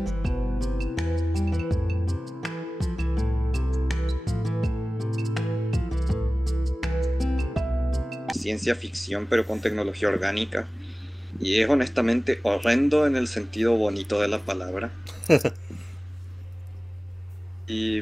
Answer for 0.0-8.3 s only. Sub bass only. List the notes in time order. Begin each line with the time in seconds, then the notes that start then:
0.07 G1
0.97 E2
1.71 F2
2.99 C2
4.27 A2
5.91 C2
6.83 C2
7.56 C2